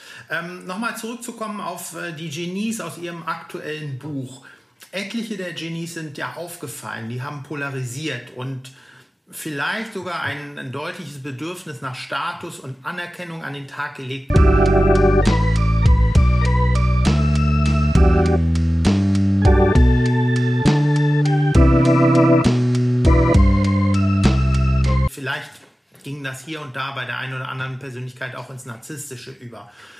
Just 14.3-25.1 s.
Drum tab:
RD |xxxxxxxxxxxx|xxxxxxxxxxxx|xxxxxxxxxxxx|
SD |---o-----o-o|---o-----o--|---o-----o-o|
BD |o----oo-----|o----oo-----|o----oo-----|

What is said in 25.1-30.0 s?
Vielleicht ging das hier und da bei der einen oder anderen Persönlichkeit auch ins Narzisstische über.